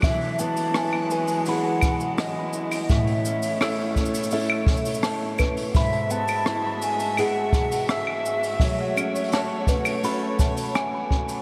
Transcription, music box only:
X:1
M:4/4
L:1/8
Q:1/4=84
K:E
V:1 name="Music box"
e z g B b z3 | z2 e' z e z a B | b z4 z e' z | e z a B b a g z |]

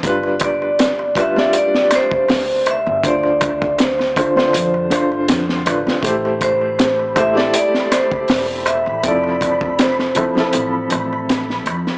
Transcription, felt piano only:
X:1
M:4/4
L:1/16
Q:"Swing 16ths" 1/4=80
K:Am
V:1 name="Felt piano"
[G,DFB]6 [G,DFB] [G,DFd]8- [G,DFd] | [D,DFc]6 [D,DFc] [D,DFc]3 [D,DFc]4 [D,DFB]2 | [A,EGc]6 [A,EGc] [A,EGd]8- [A,EGd] | [F,CEA]6 [F,CEA] [F,CEA]8- [F,CEA] |]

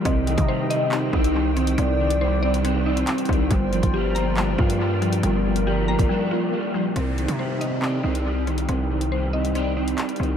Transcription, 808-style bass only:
X:1
M:4/4
L:1/16
Q:1/4=139
K:Cm
V:1 name="808-style bass" clef=bass
C,,3 C,6- C, C,,6 | C,,12 z2 C,,2 | G,,,3 G,,,6- G,,, G,,6 | G,,,6- G,,, G,,, z8 |
C,,3 C,6- C, C,,6 | C,,12 z2 C,,2 |]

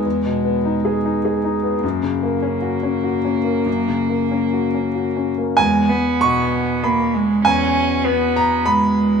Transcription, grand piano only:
X:1
M:3/4
L:1/8
Q:1/4=99
K:Elyd
V:1 name="Grand piano"
z6 | z6 | z6 | g2 c'2 b2 |
g3 a b2 |]
V:2 name="Grand piano"
(3[E,,B,] B,, B, (3D G D (3G D B, | (3F,, C, A, (3C F C (3F C A, | (3F,, C, A, (3C F C (3F C A, | E,,2 B,,4 |
E,,2 B,4 |]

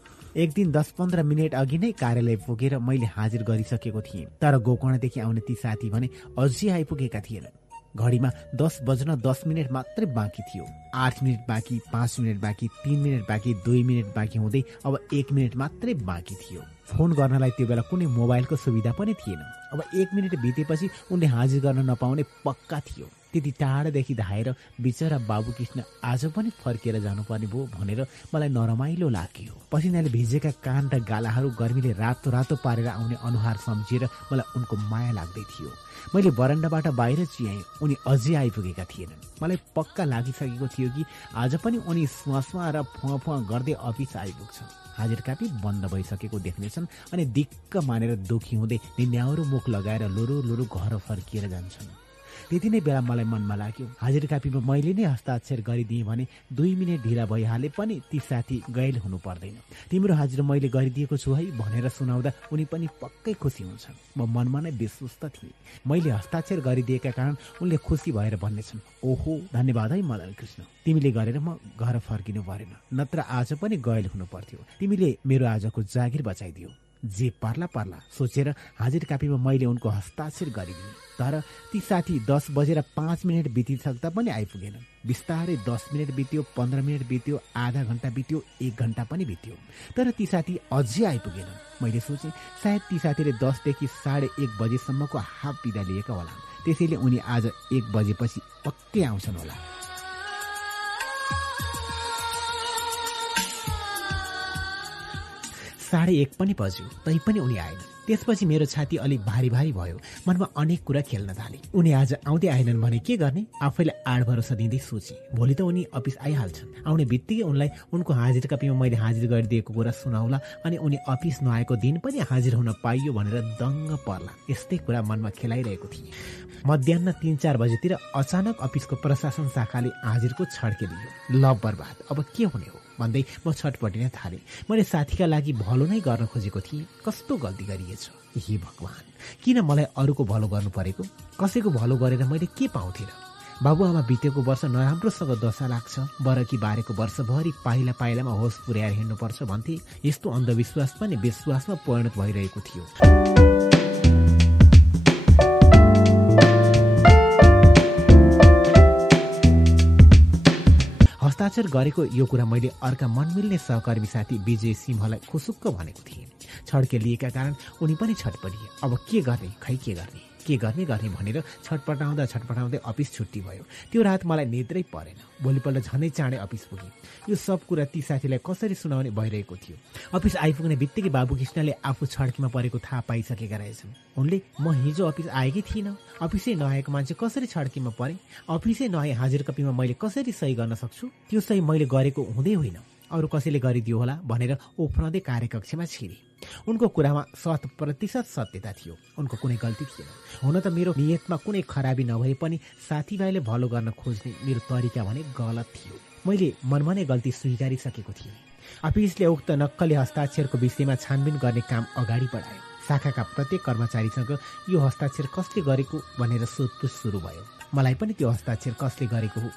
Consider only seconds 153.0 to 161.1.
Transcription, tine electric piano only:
X:1
M:4/4
L:1/16
Q:"Swing 16ths" 1/4=89
K:Ephr
V:1 name="Tine electric piano" clef=bass
z6 E,,4- E,, z4 ^F,, | G,,3 A,,4- A,, z2 G,,2 z2 D,, z | z6 E,,4- E,, z4 D,, |]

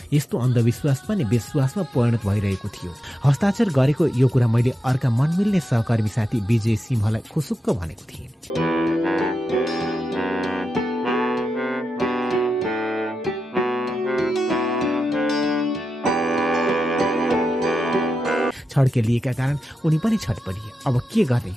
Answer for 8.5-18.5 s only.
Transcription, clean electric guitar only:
X:1
M:4/4
L:1/16
Q:"Swing 16ths" 1/4=96
K:Em
V:1 name="Clean electric guitar"
B4 A2 G6 z2 A2 | A6 G2 F2 A4 G2 | F6 E2 D6 z2 | G4 B2 B2 A4 G3 z |]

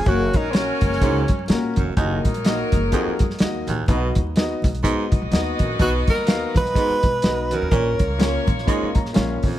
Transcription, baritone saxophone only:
X:1
M:4/4
L:1/8
Q:"Swing" 1/4=125
K:Cblyd
V:1 name="Baritone saxophone" clef=bass
G,, z3 A,, z2 G,, | E,, z3 F,, z2 E,, | C, z3 A,, z2 G,, | C, z3 A,, z2 G,, |
B,, z3 A,, z2 F,, |]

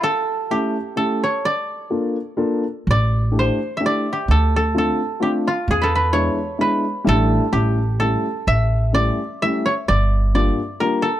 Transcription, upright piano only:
X:1
M:3/4
L:1/8
Q:1/4=128
K:Aphr
V:1 name="Upright piano"
z2 [A,^CEG] z [A,CEG] z | z2 [B,DFA] z [B,DFA] z | z2 [A,DEG] z [A,DEG] z | z2 [A,CDF] z [A,CDF] z |
z2 [^G,=B,DE] z [G,B,DE] z | [G,A,DE]2 [G,A,^CE] z [G,A,CE] z | z2 [G,A,^CE] z [G,A,CE] z | z2 [G,B,DF] z [G,B,DF] z |]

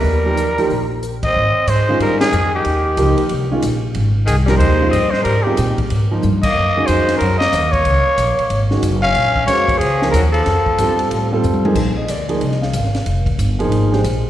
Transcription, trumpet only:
X:1
M:4/4
L:1/8
Q:"Swing" 1/4=184
K:Eb
V:1 name="Trumpet"
B6 z e- | [K:Gblyd] e2 c2 B A2 =G- | =G4- G z3 | z2 A B c2 e c |
B =G2 z4 e- | e2 c2 B e2 d- | d4- d z2 f- | f2 d2 A2 B =A- |
=A6 z2 | [K:Bbmix] z8 | z8 |]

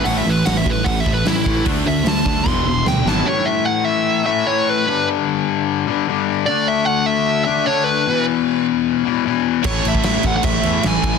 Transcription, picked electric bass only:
X:1
M:4/4
L:1/8
Q:1/4=150
K:Dlyd
V:1 name="Picked electric bass" clef=bass
A,,, A,,, A,,, A,,, A,,, A,,, A,,, A,,, | D,, D,, D,, D,, E,,, E,,, D,, G,,, | z8 | z8 |
z8 | z8 | A,,, A,,, A,,, A,,, A,,, E,, A,,, A,,, |]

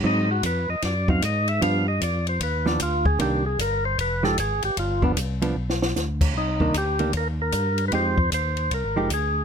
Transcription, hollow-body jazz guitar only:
X:1
M:4/4
L:1/8
Q:"Swing" 1/4=152
K:Cm
V:1 name="Hollow-body jazz guitar"
[_G,CE] z4 [G,CE] z2 | [F,=B,D] z4 [F,B,D] z2 | [E,B,D] z4 [F,A,EG] z2 | z [F,=B,D] z [F,B,D] z4 |
z [E,B,D] z [E,B,D] z4 | [F,A,EG] z4 [F,A,EG] z2 |]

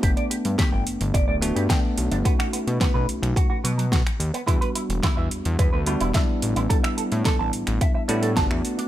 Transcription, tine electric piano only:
X:1
M:4/4
L:1/8
Q:1/4=108
K:Amix
V:1 name="Tine electric piano"
[A,B,D]4- [A,B,D] [A,B,DF] [A,B,D]2 | [A,C^DF]4- [A,CDF] z3 | [G,B,DF]4- [G,B,DF] [G,B,DF] [G,B,DE]2 | [G,B,DE]4- [G,B,DE] [G,B,DE] [A,B,DF]2 |]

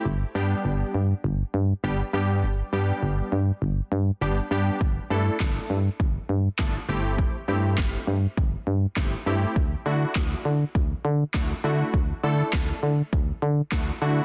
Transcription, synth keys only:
X:1
M:4/4
L:1/8
Q:1/4=101
K:G
V:1 name="Synth keys"
z [G,B,DG]2 z3 [G,B,DG] [G,B,DG] | z [G,B,DG]2 z3 [G,B,DG] [G,B,DG] | z [A,DEA]2 z3 [A,DEA] [A,CEG]- | [A,CEG] [A,CEG]2 z3 [A,CEG] [A,CEG] |
z [A,DEF]2 z3 [A,DEF] [A,DEF] | z [A,DEA]2 z3 [A,DEF] [A,DEF] |]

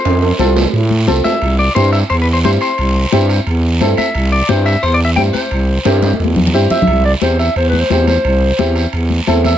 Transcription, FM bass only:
X:1
M:4/4
L:1/8
Q:1/4=176
K:C
V:1 name="FM bass" clef=bass
F,,2 C,,2 A,,2 C,, z | C,,2 G,,2 E,,2 G,, z | C,,2 G,,2 E,,2 G,, z | C,,2 G,,2 E,,2 G,, z |
C,,2 G,,2 E,,2 G,, z | C,,2 E,,2 E,,2 E,,2 | C,,2 E,,2 E,,2 E,,2 |]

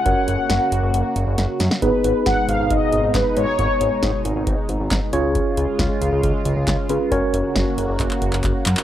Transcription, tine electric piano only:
X:1
M:4/4
L:1/8
Q:1/4=136
K:G#dor
V:1 name="Tine electric piano"
[CFAcf]8 | [B,DGB]8- | [B,DGB]6- [B,DGB] [CEGc]- | [CEGc]6- [CEGc] [CEGB] |
[CFAc]8 |]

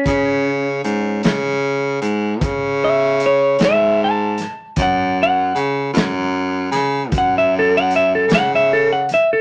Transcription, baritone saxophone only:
X:1
M:12/8
L:1/8
Q:3/8=51
K:C#dor
V:1 name="Baritone saxophone" clef=bass
C,2 G,, C,2 G,, C,3 G,,2 z | F,,2 C, F,,2 C, F,,3 C,2 z |]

